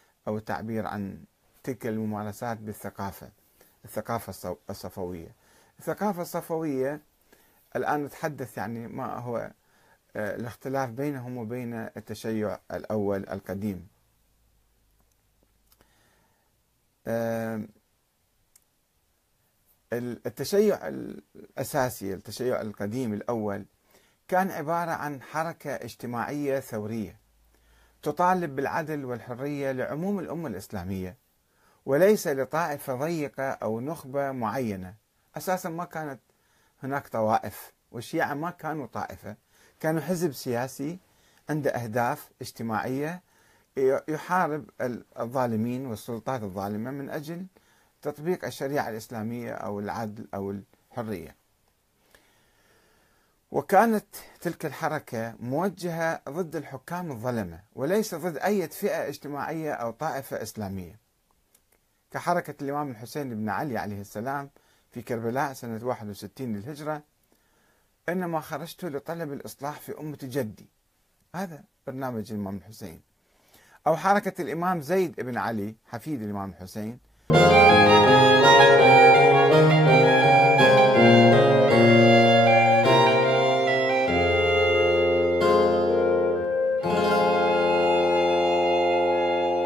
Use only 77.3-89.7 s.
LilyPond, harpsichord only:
<<
  \new Staff \with { instrumentName = "Harpsichord" } { \time 6/8 \key f \minor \tempo 4. = 51 <aes f' c''>4. <f' bes'>4. | <ees' bes'>4. <aes ees' c''>4. | <g' des''>4. <e' c''>4. | r4. <aes f' c''>4. |
<f aes f' c'' f''>2. | }
  \new Staff \with { instrumentName = "Harpsichord" } { \clef bass \time 6/8 \key f \minor f,8 aes,8 c8 des8 c8 des8 | ees8 c8 des8 c8 bes,8 des8 | bes,4. c4. | f,2~ f,8 r8 |
r2. | }
>>